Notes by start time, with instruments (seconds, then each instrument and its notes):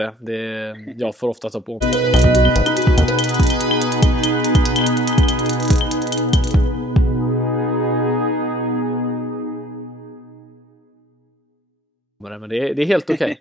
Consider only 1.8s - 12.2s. Already playing: ambient pad B2 B3 D#4 G#4, synth texture B4, soft synth lead D#5
1.82 felt piano B3, closed hi-hat
1.93 soft synth lead B4, felt piano B4, closed hi-hat, claves
2.03 felt piano B4
2.14 acid bass B1, felt piano B3, soft synth lead D#5, closed hi-hat, claves
2.16 closed hi-hat
2.19 closed hi-hat
2.22 felt piano B3, kick, closed hi-hat
2.35 felt piano F#4, closed hi-hat
2.45 felt piano B3, claves
2.56 acid bass G#1, felt piano B4, closed hi-hat
2.66 felt piano D#4, closed hi-hat, claves
2.77 felt piano F#4, closed hi-hat
2.82 closed hi-hat
2.87 felt piano F#4, kick
2.98 acid bass D#2, felt piano B3, closed hi-hat, claves
3.08 felt piano B4, closed hi-hat
3.19 closed hi-hat, claves
3.24 closed hi-hat
3.29 closed hi-hat
3.34 closed hi-hat
3.40 kick, closed hi-hat
3.43 closed hi-hat
3.47 closed hi-hat
3.50 closed hi-hat, claves
3.61 closed hi-hat
3.71 claves
3.82 closed hi-hat
3.92 closed hi-hat
4.03 kick, closed hi-hat, claves
4.24 closed hi-hat, claves
4.45 closed hi-hat
4.55 kick, closed hi-hat, claves
4.65 closed hi-hat
4.76 closed hi-hat, claves
4.79 claves
4.81 claves
4.84 closed hi-hat, claves
4.97 closed hi-hat
5.08 closed hi-hat, claves
5.13 claves
5.18 kick, closed hi-hat, claves
5.23 claves
5.29 closed hi-hat, claves
5.39 closed hi-hat
5.46 closed hi-hat
5.49 closed hi-hat
5.53 closed hi-hat
5.60 closed hi-hat
5.63 closed hi-hat
5.65 closed hi-hat
5.68 kick, closed hi-hat
5.70 closed hi-hat
5.73 closed hi-hat
5.78 closed hi-hat, claves
5.91 closed hi-hat
6.02 closed hi-hat
6.07 closed hi-hat
6.12 closed hi-hat, claves
6.18 closed hi-hat
6.33 kick, closed hi-hat, claves
6.44 closed hi-hat
6.47 closed hi-hat
6.51 ambient pad B2, kick, closed hi-hat
6.61 ambient pad B3
6.67 ambient pad D#4
6.73 ambient pad G#4
6.96 kick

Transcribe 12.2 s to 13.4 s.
mig det, men det är, helt okej.